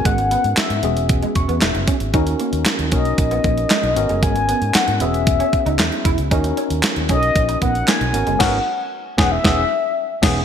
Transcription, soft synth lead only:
X:1
M:4/4
L:1/16
Q:1/4=115
K:Elyd
V:1 name="Soft synth lead"
f4 e4 z8 | z6 d2 d8 | g4 f2 e8 z2 | z6 d4 f2 g4 |
f4 z2 f e6- e z2 |]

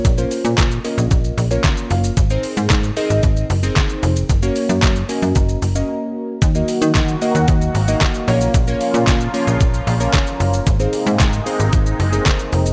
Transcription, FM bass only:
X:1
M:4/4
L:1/16
Q:1/4=113
K:Bbm
V:1 name="FM bass" clef=bass
B,,,2 z B,, B,,2 z B,,, B,,,2 B,,,2 z2 G,,,2 | A,,,2 z A,, A,,2 z A,,, A,,,2 G,,,2 z2 F,,,2 | G,,,2 z G,, G,,2 z G,, G,,,2 G,,,2 z4 | E,,2 z E, E,2 z E,, E,,2 A,,,2 z2 B,,,2 |
B,,,2 z B,, B,,2 z B,,, B,,,2 B,,,2 z2 G,,,2 | A,,,2 z A,, A,,2 z A,,, A,,,2 G,,,2 z2 F,,,2 |]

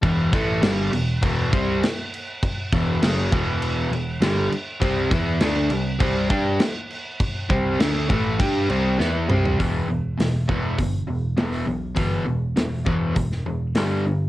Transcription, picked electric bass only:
X:1
M:4/4
L:1/8
Q:1/4=101
K:Em
V:1 name="Picked electric bass" clef=bass
E,,, A,,, G,,, E,,, E,,, C,, z2 | z E,,, F,,, E,,,2 E,,, G,,, z | C,, E,, D,, C,, C,, G,, z2 | z C,, D,, A,,, G,, C,, E,, C,, |
E,,, E,,, E,,, E,,, G,,, E,,, E,,, B,,, | G,,, E,,, E,,, E,, E,,, E,,, G,,,2 |]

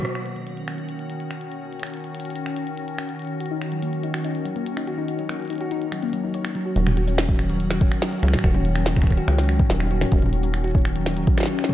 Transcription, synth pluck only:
X:1
M:4/4
L:1/16
Q:1/4=143
K:D#phr
V:1 name="Synth pluck"
z16 | z16 | F D z F, A, z D F D z F, A, z D F D | z F, A, z D F D z F, A, F, D c A, F, F |
F, z F C z F, F, F, z F C z F, F, F, z | F C z F, F, F, z F C z F, F, F, z F C | z F, F, F, z F C z F, F, F, z F C z F, |]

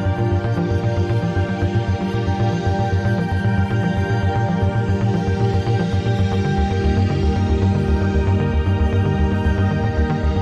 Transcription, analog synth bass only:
X:1
M:4/4
L:1/16
Q:1/4=115
K:Gm
V:1 name="Analog synth bass" clef=bass
G,, B,, G,, B,, F, G,, B,, G,, B,, F, G,, G, G,, B,, G,, G, | B,, G,, B,, F, G,, B,, G,, B,, F, G,, B,, G,, B,, F, G,, B,, | G,, B,, F, G,, B,, G,, B,, F, G,, B,, G,, B,, F, G,, B,, G,, | G,, D, E,, G,, E,, G,, D, E,, G,, E,, G,, D, E,, G,, E,, G,, |
D, E,, G,, E,, G,, D, E,, G,, E,, G,, E, A,, E,, E, E,, G,, |]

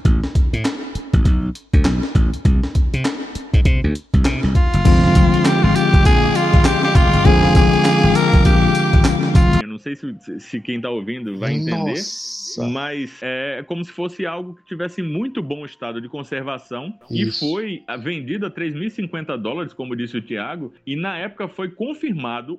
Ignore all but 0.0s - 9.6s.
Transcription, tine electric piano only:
X:1
M:4/4
L:1/8
Q:"Swing 16ths" 1/4=100
K:Amix
V:1 name="Tine electric piano" clef=bass
z8 | z8 | [K:Fdor] [D,F,A,CF]8 | [D,F,A,CF]8 |]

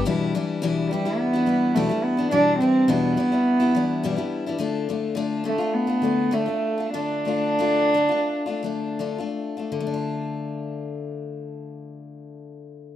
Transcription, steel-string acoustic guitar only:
X:1
M:4/4
L:1/16
Q:1/4=102
K:Ddor
V:1 name="Steel-string acoustic guitar"
[E,,B,,E,G,DE]2 [E,G,DE]2 [E,,B,,E,G,DE]2 [E,G,DE] [E,G,DE]2 [E,G,DE] [E,G,DE]2 [E,,B,,E,G,DE] [E,G,DE]2 [E,G,DE] | [E,,B,,E,G,DE]2 [E,G,DE]2 [E,,B,,E,G,DE]2 [E,G,DE] [E,G,DE]2 [E,G,DE] [E,G,DE]2 [E,,B,,E,G,DE] [E,G,DE]2 [E,G,DE] | [D,A,DF]2 [D,A,DF]2 [D,A,DF]2 [D,A,DF] [A,DF]2 [A,DF] [D,A,DF]2 [D,A,DF] [A,DF]2 [A,DF] | [D,A,DF]2 [D,A,DF]2 [D,A,DF]2 [D,A,DF] [A,DF]2 [A,DF] [D,A,DF]2 [D,A,DF] [A,DF]2 [A,DF] |
[D,A,DF]16 |]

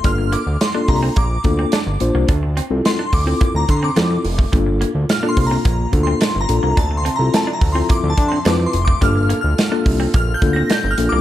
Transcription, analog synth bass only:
X:1
M:4/4
L:1/16
Q:1/4=107
K:Gdor
V:1 name="Analog synth bass" clef=bass
G,,,3 D,, z2 C,,2 B,,,2 D,,2 z G,,, B,,, C,, | D,,3 C,, z2 D,,2 z D,, D,2 F,,2 F,,,2 | G,,,3 D,, z2 C,,2 B,,,2 D,,2 z G,,, B,,, C,, | D,,3 C,, z2 D,,2 z D,, D,2 F,,2 F,,,2 |
G,,,3 D,, z2 C,,2 B,,,2 D,,2 z G,,, B,,, C,, |]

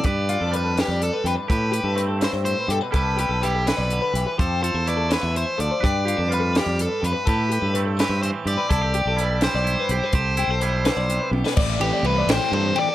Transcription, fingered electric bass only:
X:1
M:6/8
L:1/16
Q:3/8=83
K:C
V:1 name="Fingered electric bass" clef=bass
G,,3 F,,4 F,,2 z F,, z | A,,3 G,,4 G,,2 z G,, z | C,,3 B,,,4 B,,,2 z B,,, z | F,,3 E,,4 E,,2 z D,, z |
G,,3 F,,4 F,,2 z F,, z | A,,3 G,,4 G,,2 z G,, z | C,,3 B,,,4 B,,,2 z B,,, z | C,,3 B,,,4 B,,,2 z B,,, z |
A,,,2 A,,, z C,,2 A,,, z G,,2 z2 |]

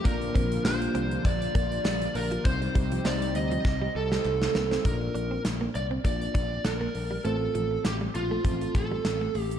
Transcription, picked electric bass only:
X:1
M:4/4
L:1/8
Q:"Swing 16ths" 1/4=100
K:Bb
V:1 name="Picked electric bass" clef=bass
B,,, B,,, B,,, C,, B,,, B,,, B,,, B,,, | C,, C,, C,, D,, C,, C,, C,, C,, | B,,, B,,, B,,, C,, B,,, B,,, B,,, B,,, | A,,, A,,, A,,, B,,, A,,, A,,, A,,, A,,, |]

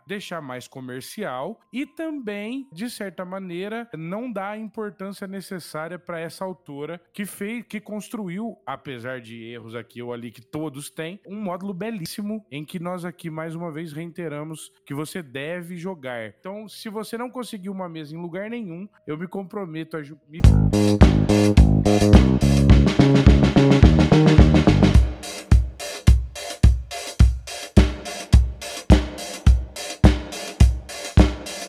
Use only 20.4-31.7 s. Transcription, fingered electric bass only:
X:1
M:4/4
L:1/16
Q:1/4=106
K:D#phr
V:1 name="Fingered electric bass" clef=bass
G,,,2 G,,2 G,,,2 G,,2 G,,,2 G,, G,, ^B,,,2 C,,2- | C,,2 C,2 C,,2 C,2 D,,2 D,2 D,,2 =G,,,2 | z16 | z16 |
z16 |]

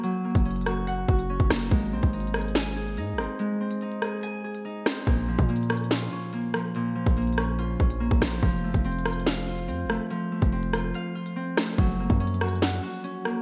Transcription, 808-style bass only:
X:1
M:4/4
L:1/16
Q:1/4=143
K:Bbm
V:1 name="808-style bass" clef=bass
z3 G,,,6- G,,, G,,,3 G,,, G,,,2 | A,,,2 B,,, A,,,8- A,,, A,,3/2 A,,,3/2 z | z16 | B,,,3 B,,6- B,, z6 |
z3 B,,,6- B,,, B,,,3 B,,, B,,,2 | F,,,2 G,,, F,,,8- F,,, F,,3/2 F,,,3/2 z | z3 F,,,4- F,,, z8 | G,,,3 G,,6- G,, z6 |]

